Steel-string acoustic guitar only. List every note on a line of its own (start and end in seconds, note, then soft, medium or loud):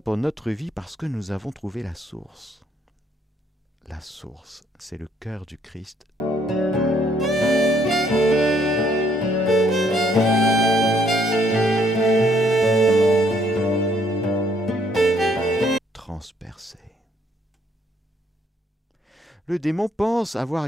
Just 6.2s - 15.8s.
6.20 6.72 D2 medium
6.20 10.14 D3 medium
6.20 6.47 F#3 medium
6.20 6.73 C4 medium
6.20 7.39 F#4 medium
6.49 9.20 F#3 medium
6.73 7.39 D2 medium
6.73 7.40 C4 medium
7.41 8.08 D2 medium
7.41 10.11 C4 medium
7.84 10.11 F#4 medium
8.09 8.76 D2 medium
8.77 9.45 D2 medium
9.21 10.15 F#3 medium
9.46 9.88 F#2 medium
9.89 10.14 G2 medium
10.13 10.81 A2 medium
10.13 12.84 E3 medium
10.13 11.93 A3 medium
10.13 12.85 C#4 medium
10.13 10.57 G4 medium
10.58 12.84 G4 medium
10.82 11.49 A2 medium
11.50 12.18 A2 medium
11.95 12.85 A3 medium
12.19 12.62 B2 medium
12.62 12.87 A2 medium
12.87 13.54 G2 medium
12.87 15.60 D4 medium
13.31 15.58 F4 medium
13.56 14.22 G2 medium
14.23 14.92 G2 medium
14.68 15.58 B3 medium
14.94 15.35 F2 medium
15.35 15.59 E2 medium
15.60 15.78 D2 medium
15.60 15.78 C4 medium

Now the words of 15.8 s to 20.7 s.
transpercé. Le démon pense avoir